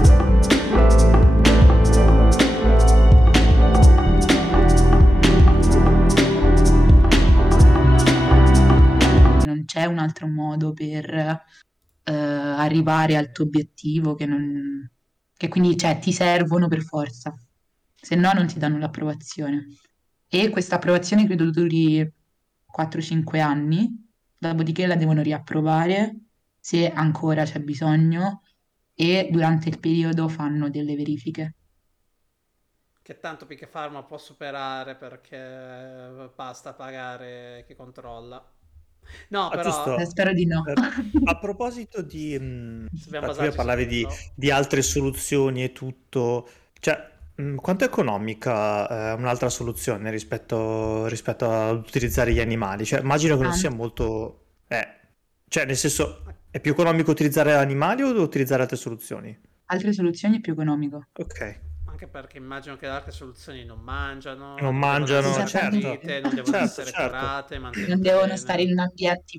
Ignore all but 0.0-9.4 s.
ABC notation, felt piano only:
X:1
M:4/4
L:1/8
Q:"Swing 16ths" 1/4=127
K:Em
V:1 name="Felt piano"
[A,GBcd]3 [A,GBce]3 [A,GBcd]2 | [A,GBcd]3 [A,GBce]4 [A,GBcd] | [E,DFG]3 [E,DFG]3 [E,DFG]2 | [E,DFG]3 [E,DFG]4 [E,DFG] |
[C,B,DEF]3 [C,B,DEG]3 [C,B,DEF]2 |]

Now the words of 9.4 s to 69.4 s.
non c'è un altro modo per eh, arrivare al tuo obiettivo, che, non- che quindi cioè, ti servono per forza, se no non ti danno l'approvazione. E questa approvazione credo duri 4-5 anni, dopodiché la devono riapprovare se ancora c'è bisogno e durante il periodo fanno delle verifiche. Che tanto Picche Pharma può superare perché basta pagare chi controlla. No, Ah, però giusto. Eh, spero di no. A proposito di... mh, su parlavi di, di altre soluzioni e tutto, cioè, mh, quanto è economica eh, un'altra soluzione rispetto, rispetto ad utilizzare gli animali? Cioè, immagino che non sia molto... Eh, cioè, nel senso, è più economico utilizzare animali o utilizzare altre soluzioni? Altre soluzioni è più economico. Ok. Anche perché immagino che le altre soluzioni non mangiano, Non mangiano, essere certo. pulite, non devono Certo, essere certo. curate, non devono bene. stare in ambienti